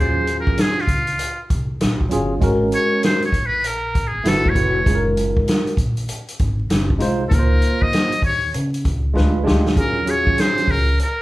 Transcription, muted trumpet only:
0.00 C5
0.40 A#4
0.61 G#4
0.81 F4
2.75 C#5
3.05 C5
3.25 C#5
3.46 B4
3.67 A#4
4.07 G#4
4.28 A4
4.49 C#5
7.29 A4
7.33 A#4
7.82 D#5
8.25 C#5
9.79 A#4
10.10 C#5
10.40 C5
10.71 A#4
11.02 A#4

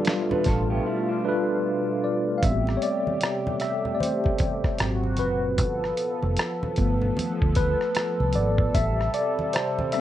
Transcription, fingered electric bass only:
0.31 muted fingered electric bass stroke
0.47 A1
2.43 A1
4.81 G#1
5.20 F#1
5.58 G1
6.23 F1
6.78 G1
7.18 muted fingered electric bass stroke
7.42 D2
8.20 C2
8.35 G#1
8.75 A1

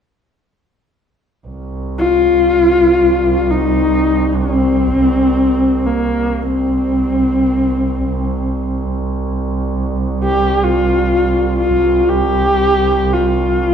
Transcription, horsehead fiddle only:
1.98 F4
3.50 D#4
4.36 C4
5.85 A#3
6.43 C4
10.23 G4
10.63 F4
11.59 F4
12.09 G4
13.12 F4

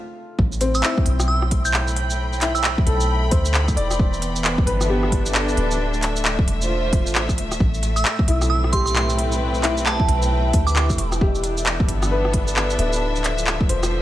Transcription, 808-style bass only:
0.39 A1
1.06 B1
2.87 B1
3.32 D2
3.77 E1
4.67 G1
5.57 D1
6.47 E1
7.06 A1
7.38 D1
7.60 A1
8.28 B1
10.08 B1
10.54 D2
10.98 E1
11.89 G1
12.79 D1
13.69 E1

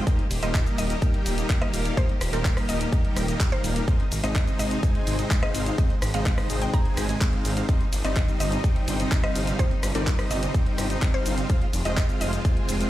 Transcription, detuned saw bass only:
0.31 D#1
0.43 D#1
0.78 D#1
1.26 D#1
1.73 D#1
2.21 D#1
2.33 D#1
2.69 D#1
3.16 D#1
3.64 D#1
4.12 G#1
4.24 G#1
4.59 G#1
5.07 G#1
5.54 G#1
6.02 G#1
6.14 G#1
6.50 G#1
6.97 G#1
7.45 G#1
7.92 G1
8.04 G1
8.40 G1
8.88 G1
9.35 G1
9.83 G1
9.95 G1
10.31 G1
10.78 G1
11.26 G1
11.73 F1
11.85 F1
12.21 F1
12.69 F1

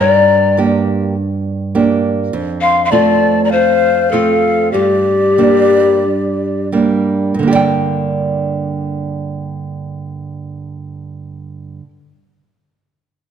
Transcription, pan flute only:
0.00 C#5
0.10 D5
2.61 F5
2.85 F5
2.91 D5
3.45 D5
3.52 C5
4.11 A4
4.72 G4

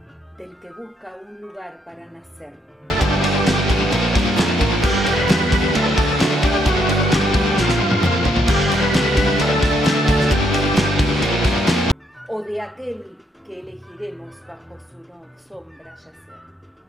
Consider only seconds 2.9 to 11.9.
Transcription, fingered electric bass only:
3.01 G1
3.47 G1
3.70 A1
3.93 A#1
4.16 G2
4.39 F2
4.61 A1
4.84 G1
5.07 E1
5.30 E2
5.76 D2
5.98 D2
6.22 D3
6.44 D2
6.66 G1
7.13 G1
7.34 D2
7.59 A#1
7.81 G2
8.03 F2
8.26 A#1
8.49 G1
8.72 E1
8.95 C#2
9.40 D2
9.63 D2
9.86 D3
10.08 D2
10.31 G1
10.77 G1
10.99 D2
11.22 A#1
11.45 G2
11.68 F2

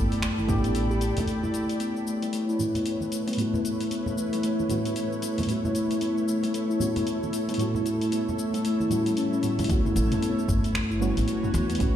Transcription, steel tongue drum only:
0.22 A3
0.38 E4
0.65 B3
0.91 G4
1.01 G4
1.17 A3
1.28 A3
1.43 E4
1.54 A3
1.80 B3
2.07 A3
2.33 A3
2.49 E4
2.75 B3
3.12 A3
3.28 B3
3.38 A3
3.54 E4
3.65 A3
3.91 B3
4.17 A3
4.44 A3
4.60 E4
4.86 B3
5.23 A3
5.39 B3
5.49 A3
5.65 E4
5.75 A3
6.01 B3
6.28 A3
6.54 A3
6.70 E4
6.96 B3
7.33 A3
7.49 B3
7.60 A3
7.76 E4
7.86 A3
8.12 B3
8.39 A3
8.65 A3
8.80 E4
8.91 C#4
9.07 G3
9.17 C#4
9.33 C#4
9.70 A3
9.86 E4
9.96 A3
10.22 B3
10.49 A3
10.75 A3
10.91 E4
11.17 B3
11.54 A3
11.69 B3
11.80 A3

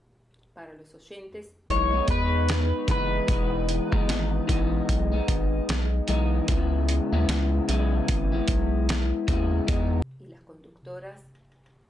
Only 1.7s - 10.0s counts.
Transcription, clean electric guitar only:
Already playing: E3 G#3 B3 D#4
1.91 G#3 B3 D#4
2.88 E3 G#3 B3 D#4
3.27 E3 G#3 B3 D#4
3.92 E3 G#3 B3 D#4
4.47 E3 G#3 B3 D#4
5.12 G#3 B3 D#4
6.08 E3 G#3 B3 D#4
6.48 C#3 G#3 B3 E4
7.13 C#3 G#3 B3 E4
7.68 C#3 G#3 B3 E4
8.32 G#3 B3 E4
9.27 C#3 G#3 B3 E4
9.67 E3 G#3 B3 D#4

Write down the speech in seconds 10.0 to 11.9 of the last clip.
y las conductoras